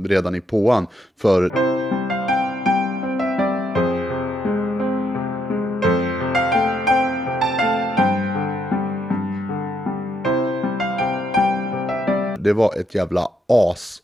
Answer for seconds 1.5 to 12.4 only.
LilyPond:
<<
  \new Staff \with { instrumentName = "Grand piano" } { \time 6/8 \key c \major \tempo 4. = 55 << { c''8. f''16 g''8 g''8. e''16 d''8 | c''4. r4. | c''8. f''16 g''8 g''8. a''16 f''8 | g''4. r4. |
c''8. f''16 g''8 g''8. e''16 d''8 | } \\ { e'4. r4. | aes'4. r4. | a'4. r4. | c''4. r4. |
e'4. r4. | } >> }
  \new Staff \with { instrumentName = "Grand piano" } { \clef bass \time 6/8 \key c \major c8 g8 c'8 g8 c'8 g8 | f,8 c8 aes8 c'8 c8 aes8 | f,8 c8 a8 c'8 c8 a8 | g,8 d8 g8 g,8 d8 g8 |
c8 g8 c8 g8 c8 g8 | }
>>